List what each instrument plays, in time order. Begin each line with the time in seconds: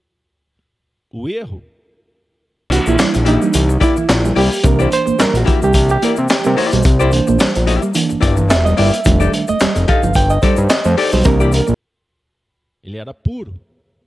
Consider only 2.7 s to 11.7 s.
Already playing: analog synth bass C2, reed electric piano E3 A#3 D4
2.70 reed electric piano F#4, muted hollow-body jazz guitar stroke, muted clean electric guitar stroke, closed hi-hat, shaker
2.86 analog synth bass A#1, clean electric guitar A#3, reed electric piano E4, muted hollow-body jazz guitar stroke, shaker
2.98 analog synth bass A#1, clean electric guitar G3, muted hollow-body jazz guitar stroke, snare, clap, closed hi-hat, shaker
3.14 analog synth bass A#1, muted hollow-body jazz guitar stroke, closed hi-hat, shaker
3.25 reed electric piano E3 A#3 D4 D#4, hollow-body jazz guitar A#3 E4 G4 E5, muted clean electric guitar stroke, closed hi-hat
3.41 clean electric guitar G3, muted hollow-body jazz guitar stroke, shaker
3.53 analog synth bass C2, clean electric guitar E3, closed hi-hat, shaker
3.69 muted hollow-body jazz guitar stroke, shaker
3.80 hollow-body jazz guitar A#3 E4 G4 D5, reed electric piano E4, muted clean electric guitar stroke, kick, closed hi-hat, shaker
3.96 clean electric guitar E3, muted hollow-body jazz guitar stroke, shaker
4.09 analog synth bass A#1, muted hollow-body jazz guitar stroke, snare, clap, closed hi-hat, shaker
4.24 clean electric guitar G3, muted hollow-body jazz guitar stroke, shaker
4.35 analog synth bass C2, clean electric guitar G3, hollow-body jazz guitar A#3 E4 G4 D5, reed electric piano G4, open hi-hat
4.52 muted hollow-body jazz guitar stroke, shaker
4.63 analog synth bass C2, reed electric piano E3 A#3 D4 A#4, clean electric guitar C4, muted hollow-body jazz guitar stroke, kick, closed hi-hat, shaker
4.79 hollow-body jazz guitar A#3 E4 G4 D5, reed electric piano C5, shaker
4.90 reed electric piano C5, muted hollow-body jazz guitar stroke, muted clean electric guitar stroke, closed hi-hat, shaker
5.05 analog synth bass A#1, clean electric guitar A#3, muted hollow-body jazz guitar stroke, shaker
5.19 analog synth bass A#1, clean electric guitar G3, reed electric piano A#4, muted hollow-body jazz guitar stroke, snare, clap, closed hi-hat, shaker
5.34 analog synth bass A#1, reed electric piano F#4, muted hollow-body jazz guitar stroke, closed hi-hat, shaker
5.45 hollow-body jazz guitar A#3 E4 G4 E5, muted clean electric guitar stroke, kick, closed hi-hat
5.62 analog synth bass C2, clean electric guitar G3, reed electric piano G4, muted hollow-body jazz guitar stroke, shaker
5.73 analog synth bass C2, kick, closed hi-hat, shaker
5.89 reed electric piano G4, muted hollow-body jazz guitar stroke, shaker
6.02 clean electric guitar A#3, hollow-body jazz guitar A#3 E4 G4 D5, reed electric piano A#4, closed hi-hat, shaker
6.16 analog synth bass C3, muted hollow-body jazz guitar stroke, shaker
6.28 reed electric piano G4, muted hollow-body jazz guitar stroke, snare, clap, closed hi-hat, shaker
6.44 analog synth bass C3, clean electric guitar G3, reed electric piano A#4, muted hollow-body jazz guitar stroke, shaker
6.57 hollow-body jazz guitar A#3 E4 G4 D5, reed electric piano C5, muted clean electric guitar stroke, open hi-hat
6.72 analog synth bass B1, clean electric guitar G3, muted hollow-body jazz guitar stroke, closed hi-hat, shaker
6.83 analog synth bass C2, clean electric guitar C4, muted hollow-body jazz guitar stroke, kick, closed hi-hat, shaker
6.99 hollow-body jazz guitar A#3 E4 G4 D5, reed electric piano C5, shaker
7.11 reed electric piano E3 A#3 D4, muted clean electric guitar stroke, closed hi-hat, shaker
7.27 analog synth bass A#1, clean electric guitar A#3, muted hollow-body jazz guitar stroke, shaker
7.39 analog synth bass A#1, clean electric guitar G3, muted hollow-body jazz guitar stroke, snare, clap, closed hi-hat, shaker
7.54 analog synth bass A#1, muted hollow-body jazz guitar stroke, closed hi-hat, shaker
7.67 hollow-body jazz guitar A#3 E4 G4 E5, muted clean electric guitar stroke, closed hi-hat
7.82 clean electric guitar G3, muted hollow-body jazz guitar stroke, shaker
7.94 clean electric guitar E3, reed electric piano E3 A#3 D4, closed hi-hat, shaker
8.09 analog synth bass G1, muted hollow-body jazz guitar stroke, shaker
8.20 analog synth bass G1, hollow-body jazz guitar A#3 E4 G4 D5, kick, closed hi-hat, shaker
8.37 clean electric guitar E3, muted hollow-body jazz guitar stroke, shaker
8.48 analog synth bass E1, reed electric piano E5, muted hollow-body jazz guitar stroke, snare, clap, closed hi-hat, shaker
8.64 clean electric guitar G3, reed electric piano D#5, muted hollow-body jazz guitar stroke, shaker
8.77 analog synth bass G1, clean electric guitar G3, hollow-body jazz guitar A#3 E4 G4 D5, reed electric piano E5, open hi-hat
8.93 muted hollow-body jazz guitar stroke, closed hi-hat, shaker
9.04 analog synth bass F1, reed electric piano D#3 G3 A3 D4, clean electric guitar F3, muted hollow-body jazz guitar stroke, kick, closed hi-hat, shaker
9.20 hollow-body jazz guitar D#4 G4 A4 D5, shaker
9.33 muted hollow-body jazz guitar stroke, muted clean electric guitar stroke, closed hi-hat, shaker
9.48 analog synth bass F1, clean electric guitar A3, reed electric piano D#5, muted hollow-body jazz guitar stroke, shaker
9.60 analog synth bass F1, clean electric guitar G3, muted hollow-body jazz guitar stroke, snare, clap, closed hi-hat, shaker
9.75 analog synth bass F1, muted hollow-body jazz guitar stroke, closed hi-hat, shaker
9.88 hollow-body jazz guitar D#4 G4 A4 D#5, reed electric piano F5, muted clean electric guitar stroke, kick, closed hi-hat
10.03 analog synth bass G1, clean electric guitar F3, muted hollow-body jazz guitar stroke, shaker
10.14 analog synth bass G1, reed electric piano G5, kick, closed hi-hat, shaker
10.30 reed electric piano D#5, muted hollow-body jazz guitar stroke, shaker
10.42 clean electric guitar G3, hollow-body jazz guitar D#4 G4 A4 D5, reed electric piano C5, kick, closed hi-hat, shaker
10.56 analog synth bass G2, muted hollow-body jazz guitar stroke, shaker
10.69 reed electric piano D#5, muted hollow-body jazz guitar stroke, snare, clap, closed hi-hat, shaker
10.84 analog synth bass F2, clean electric guitar A3, reed electric piano C5, muted hollow-body jazz guitar stroke, shaker
10.97 hollow-body jazz guitar D#4 G4 A4 D5, muted clean electric guitar stroke, open hi-hat
11.12 analog synth bass B1, clean electric guitar G3, reed electric piano C5, muted hollow-body jazz guitar stroke, shaker
11.24 analog synth bass C2, reed electric piano E3 A#3 D4 A#4, clean electric guitar C4, muted hollow-body jazz guitar stroke, kick, closed hi-hat, shaker
11.40 hollow-body jazz guitar A#3 E4 G4 D5, reed electric piano G4, shaker
11.52 reed electric piano A#4, muted clean electric guitar stroke, closed hi-hat, shaker
11.67 analog synth bass A#1, clean electric guitar A#3, muted hollow-body jazz guitar stroke, shaker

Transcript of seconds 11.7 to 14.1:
ele era puro,